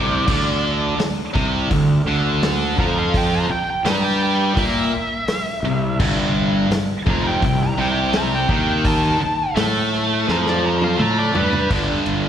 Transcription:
0.00 0.26 C2 loud
0.00 0.27 C3 loud
0.00 0.97 D5 medium
0.27 0.96 D2 medium
0.27 0.98 D3 loud
0.27 kick loud
0.27 crash loud
0.99 muted fingered electric bass stroke soft
0.99 muted distorted electric guitar stroke medium
0.99 snare loud
0.99 open hi-hat medium
1.34 1.69 C2 medium
1.34 1.70 C3 loud
1.34 kick loud
1.34 snare soft
1.71 2.04 D2 medium
1.71 2.00 D3 medium
1.71 kick loud
1.71 open hi-hat medium
2.06 2.74 D2 loud
2.06 2.78 D3 loud
2.43 snare loud
2.43 open hi-hat medium
2.78 3.46 F2 loud
2.78 3.49 F3 loud
2.78 2.97 A#5 medium
2.78 kick loud
2.99 3.15 F5 loud
3.14 3.33 G5 loud
3.14 kick loud
3.14 open hi-hat medium
3.35 3.51 A#5 loud
3.49 3.68 G5 medium
3.49 muted fingered electric bass stroke soft
3.49 muted distorted electric guitar stroke medium
3.70 3.86 G5 medium
3.85 4.53 G2 medium
3.85 4.56 G3 loud
3.85 4.04 A#5 loud
3.85 snare loud
3.85 open hi-hat medium
4.05 4.21 G5 loud
4.23 4.57 G5 medium
4.57 4.90 A#2 loud
4.57 4.92 A#3 loud
4.57 6.68 E5 loud
4.57 kick loud
4.57 open hi-hat medium
5.28 snare loud
5.28 open hi-hat medium
5.63 5.97 C2 medium
5.63 5.93 C3 medium
6.00 6.67 G1 loud
6.00 6.70 G2 loud
6.00 kick loud
6.00 crash loud
6.71 muted fingered electric bass stroke soft
6.71 muted distorted electric guitar stroke medium
6.71 snare loud
6.71 open hi-hat medium
7.06 7.40 F1 medium
7.06 7.41 F2 loud
7.06 7.26 A#5 medium
7.06 kick loud
7.28 7.44 G5 loud
7.42 7.75 C2 medium
7.42 7.71 C3 medium
7.42 7.61 G5 medium
7.42 kick loud
7.42 open hi-hat medium
7.63 7.79 A#5 loud
7.78 8.45 C2 loud
7.78 8.48 C3 loud
7.78 7.97 G5 loud
7.99 8.15 G5 loud
8.13 8.33 A#5 loud
8.13 snare loud
8.13 open hi-hat medium
8.35 8.51 G5 loud
8.49 9.16 D#2 medium
8.49 9.20 D#3 loud
8.49 8.86 G5 loud
8.49 kick loud
8.85 9.55 A5 loud
8.85 kick loud
8.85 open hi-hat medium
9.20 muted fingered electric bass stroke soft
9.20 muted distorted electric guitar stroke medium
9.56 10.24 A2 loud
9.56 10.26 A3 loud
9.56 snare loud
9.56 open hi-hat medium
9.93 snare soft
10.28 10.96 F2 loud
10.28 10.98 F3 loud
10.28 10.47 A#5 loud
10.28 snare medium
10.47 10.64 D5 loud
10.47 snare medium
10.66 10.82 A#5 medium
10.82 11.00 F5 loud
10.82 high tom medium
10.98 11.32 A2 loud
10.98 11.33 A3 loud
10.98 mid tom medium
11.02 11.18 A#5 loud
11.19 11.35 D5 loud
11.35 11.68 G2 loud
11.35 11.70 G3 loud
11.35 11.70 B4 loud
11.35 floor tom loud
11.53 floor tom loud
11.70 11.98 G1 medium
11.70 12.29 G2 medium
11.70 12.29 D3 medium
11.70 kick loud
11.70 crash loud
12.06 12.29 G1 medium
12.06 ride medium

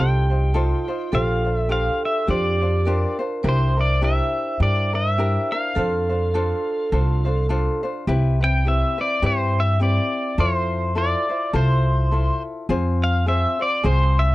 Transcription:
0.00 0.72 C2 medium
0.00 0.31 D#4 medium
0.00 0.30 F4 medium
0.00 0.51 G4 medium
0.00 0.30 A4 medium
0.00 0.29 C5 medium
0.00 1.14 G5 loud
0.30 0.53 D#4 soft
0.30 0.54 F4 soft
0.30 0.54 C5 soft
0.54 0.88 D#4 medium
0.54 1.14 F4 medium
0.54 0.88 F4 medium
0.54 0.88 A4 medium
0.54 0.87 C5 medium
0.88 1.13 D#4 soft
0.88 1.12 F4 soft
0.88 1.12 C5 medium
1.12 1.88 A#1 loud
1.12 1.46 D4 medium
1.12 1.45 F4 medium
1.12 1.46 G4 medium
1.12 2.24 A4 medium
1.12 1.43 C5 medium
1.12 1.57 F5 medium
1.45 1.68 D4 soft
1.45 1.69 F4 soft
1.45 1.69 C5 soft
1.57 1.71 E5 medium
1.69 2.28 D4 medium
1.69 2.27 F4 medium
1.69 2.27 G4 medium
1.69 2.29 C5 medium
1.69 2.05 F5 medium
2.05 2.30 E5 medium
2.27 3.04 F2 medium
2.27 2.62 D4 medium
2.27 2.61 F4 medium
2.27 2.87 G4 medium
2.27 2.61 G4 medium
2.27 2.60 C5 medium
2.27 3.17 D5 medium
2.61 2.86 D4 soft
2.61 2.86 F4 soft
2.61 2.86 C5 soft
2.86 3.20 D4 medium
2.86 3.19 F4 medium
2.86 3.20 G4 medium
2.86 3.45 A#4 medium
2.86 3.18 C5 medium
3.19 3.43 D4 soft
3.19 3.44 F4 medium
3.19 3.44 C5 medium
3.43 4.19 C2 loud
3.43 3.78 D4 medium
3.43 3.77 E4 medium
3.43 3.77 G4 medium
3.43 3.76 A#4 medium
3.43 5.71 C5 medium
3.49 3.81 C5 medium
3.77 4.01 D4 soft
3.77 4.01 E4 soft
3.77 4.02 A#4 soft
3.77 4.04 D5 medium
4.01 4.60 D4 medium
4.01 4.60 E4 medium
4.01 4.59 G4 medium
4.01 4.60 A#4 medium
4.01 4.62 E5 medium
4.60 5.35 G2 loud
4.60 4.94 D4 medium
4.60 4.93 E4 medium
4.60 4.93 G4 medium
4.60 4.92 A#4 medium
4.60 4.95 D5 medium
4.93 5.17 D4 soft
4.93 5.18 E4 soft
4.93 5.18 A#4 medium
4.93 5.54 E5 medium
5.18 5.52 D4 medium
5.18 5.52 E4 medium
5.18 5.51 G4 medium
5.18 5.51 A#4 medium
5.52 5.76 D4 soft
5.52 5.77 E4 soft
5.52 5.76 A#4 medium
5.52 7.46 F5 medium
5.75 6.51 F2 medium
5.75 6.10 D4 medium
5.75 6.09 F4 medium
5.75 6.33 A4 medium
5.75 6.09 A4 medium
5.75 6.08 C5 medium
6.09 6.34 D4 soft
6.09 6.34 F4 soft
6.09 6.34 C5 medium
6.34 6.91 D4 medium
6.34 6.92 F4 medium
6.34 6.93 A4 medium
6.34 6.91 A4 medium
6.34 6.93 C5 medium
6.92 7.67 C2 medium
6.92 7.25 D4 medium
6.92 7.27 F4 medium
6.92 7.25 F4 medium
6.92 7.25 A4 medium
6.92 7.24 C5 medium
7.25 7.49 D4 soft
7.25 7.49 F4 soft
7.25 7.79 A4 medium
7.25 7.49 C5 medium
7.49 7.83 D4 medium
7.49 7.83 F4 medium
7.49 7.83 A4 medium
7.49 7.82 C5 medium
7.83 8.08 D4 soft
7.83 8.08 F4 soft
7.83 8.07 C5 medium
8.07 8.82 C2 loud
8.07 8.41 C4 medium
8.07 8.41 E4 medium
8.07 8.41 G4 medium
8.07 8.39 B4 medium
8.41 8.65 C4 soft
8.41 8.65 E4 soft
8.41 8.65 B4 medium
8.41 8.67 G5 medium
8.65 8.99 C4 medium
8.65 8.98 E4 medium
8.65 8.98 G4 soft
8.65 8.97 B4 medium
8.65 9.01 E5 loud
8.98 9.21 C4 soft
8.98 9.22 E4 soft
8.98 9.22 B4 medium
8.98 9.25 D5 medium
9.22 9.98 G2 medium
9.22 9.80 C4 medium
9.22 9.81 E4 medium
9.22 9.78 G4 medium
9.22 9.80 B4 medium
9.26 9.59 C5 medium
9.60 9.81 E5 medium
9.80 10.38 C4 medium
9.80 10.38 E4 medium
9.80 10.38 G4 medium
9.80 10.38 B4 medium
9.80 10.41 D5 medium
10.38 11.13 F2 medium
10.38 10.94 E4 medium
10.38 10.96 F4 medium
10.38 10.94 A4 medium
10.38 10.97 C5 medium
10.95 11.29 E4 medium
10.95 11.29 F4 medium
10.95 11.29 A4 medium
10.95 11.28 C5 medium
10.95 11.56 D5 medium
11.29 11.53 E4 soft
11.29 11.53 F4 soft
11.29 11.54 C5 soft
11.53 12.29 C2 medium
11.53 12.11 E4 medium
11.53 12.12 F4 medium
11.53 12.10 A4 medium
11.53 12.13 C5 medium
11.53 12.42 C5 medium
12.11 12.70 E4 medium
12.11 12.69 F4 medium
12.11 12.69 A4 medium
12.11 12.69 C5 medium
12.69 13.44 F2 medium
12.69 13.26 C4 medium
12.69 13.26 F4 medium
12.69 13.25 G#4 medium
12.69 13.27 C5 loud
13.04 13.28 F5 medium
13.26 13.60 C4 medium
13.26 13.59 F4 medium
13.26 13.60 G#4 medium
13.26 13.58 C5 medium
13.26 13.62 E5 medium
13.59 13.83 C4 soft
13.59 13.83 F4 soft
13.59 13.84 C5 soft
13.59 13.86 D5 medium
13.83 14.35 C2 loud
13.83 14.35 C4 medium
13.83 14.35 F4 medium
13.83 14.35 G#4 medium
13.83 14.35 C5 medium
13.83 14.20 C5 medium
14.19 14.35 E5 medium

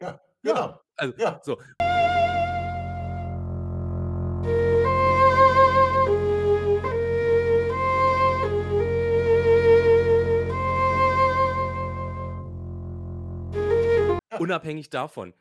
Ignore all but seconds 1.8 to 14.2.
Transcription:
1.80 2.05 F1 medium
1.80 3.20 F5 medium
2.05 7.28 F1 medium
4.46 4.86 A#4 medium
4.85 6.08 C5 medium
6.07 6.86 G#4 medium
6.84 6.93 C5 medium
6.91 7.71 A#4 medium
7.29 12.49 F1 medium
7.70 8.45 C5 medium
8.43 8.81 G#4 medium
8.80 10.51 A#4 medium
10.50 12.25 C5 medium
12.49 14.19 F1 medium
13.54 13.72 G#4 medium
13.70 13.84 A#4 medium
13.85 13.99 A#4 medium
13.97 14.11 G#4 medium
14.09 14.19 F4 medium

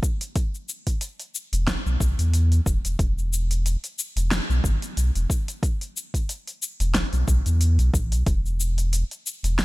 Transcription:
0.03 kick loud
0.03 cabasa medium
0.21 open hi-hat soft
0.21 cabasa soft
0.36 kick loud
0.36 open hi-hat medium
0.36 cabasa soft
0.55 cabasa soft
0.69 cabasa medium
0.87 kick medium
0.87 open hi-hat soft
0.87 cabasa soft
1.01 open hi-hat medium
1.01 cabasa soft
1.20 open hi-hat soft
1.20 cabasa soft
1.35 cabasa medium
1.53 1.76 E1 medium
1.53 open hi-hat soft
1.53 cabasa soft
1.67 kick medium
1.67 snare medium
1.67 open hi-hat medium
1.67 cabasa soft
1.86 1.97 B1 loud
1.86 cabasa soft
2.00 2.14 B1 loud
2.00 kick loud
2.00 cabasa medium
2.19 2.60 E2 medium
2.19 open hi-hat soft
2.19 cabasa soft
2.34 open hi-hat medium
2.34 cabasa soft
2.52 open hi-hat soft
2.52 cabasa soft
2.66 2.80 E1 medium
2.66 kick loud
2.66 cabasa medium
2.85 2.96 E1 medium
2.85 open hi-hat soft
2.85 cabasa soft
2.99 3.76 E1 medium
2.99 kick loud
2.99 open hi-hat soft
2.99 cabasa soft
3.18 cabasa soft
3.33 cabasa medium
3.51 open hi-hat soft
3.51 cabasa soft
3.66 open hi-hat medium
3.66 cabasa soft
3.84 open hi-hat soft
3.84 cabasa soft
3.99 cabasa medium
4.16 4.40 E1 loud
4.16 open hi-hat soft
4.16 cabasa soft
4.31 snare medium
4.31 open hi-hat soft
4.31 cabasa soft
4.49 4.61 B1 medium
4.49 cabasa soft
4.64 4.78 G1 medium
4.64 kick loud
4.64 cabasa medium
4.82 open hi-hat soft
4.82 cabasa soft
4.97 5.11 B1 medium
4.97 open hi-hat medium
4.97 cabasa soft
5.15 5.26 E1 medium
5.15 open hi-hat soft
5.15 cabasa soft
5.30 kick loud
5.30 cabasa medium
5.48 open hi-hat soft
5.48 cabasa soft
5.63 kick loud
5.63 open hi-hat soft
5.63 cabasa soft
5.81 open hi-hat soft
5.81 cabasa soft
5.97 cabasa medium
6.14 kick medium
6.14 open hi-hat soft
6.14 cabasa soft
6.29 open hi-hat medium
6.29 cabasa soft
6.47 open hi-hat soft
6.47 cabasa soft
6.63 cabasa medium
6.80 7.04 E1 medium
6.80 open hi-hat soft
6.80 cabasa soft
6.95 kick medium
6.95 snare medium
6.95 open hi-hat soft
6.95 cabasa soft
7.13 7.24 B1 medium
7.13 open hi-hat soft
7.13 cabasa soft
7.28 7.42 B1 loud
7.28 kick medium
7.28 cabasa medium
7.46 7.78 E2 medium
7.46 open hi-hat soft
7.46 cabasa soft
7.61 open hi-hat medium
7.61 cabasa soft
7.79 7.90 B1 medium
7.79 open hi-hat soft
7.79 cabasa soft
7.94 8.13 A1 medium
7.94 kick loud
7.94 cabasa medium
8.12 8.23 B1 medium
8.12 open hi-hat soft
8.12 cabasa soft
8.26 9.04 E1 medium
8.26 kick loud
8.26 open hi-hat soft
8.26 cabasa soft
8.46 cabasa soft
8.60 cabasa medium
8.78 open hi-hat soft
8.78 cabasa soft
8.93 open hi-hat medium
8.93 cabasa soft
9.11 open hi-hat soft
9.11 cabasa soft
9.27 cabasa medium
9.43 9.65 E1 medium
9.43 open hi-hat soft
9.43 cabasa soft
9.59 snare medium
9.59 open hi-hat soft
9.59 cabasa soft

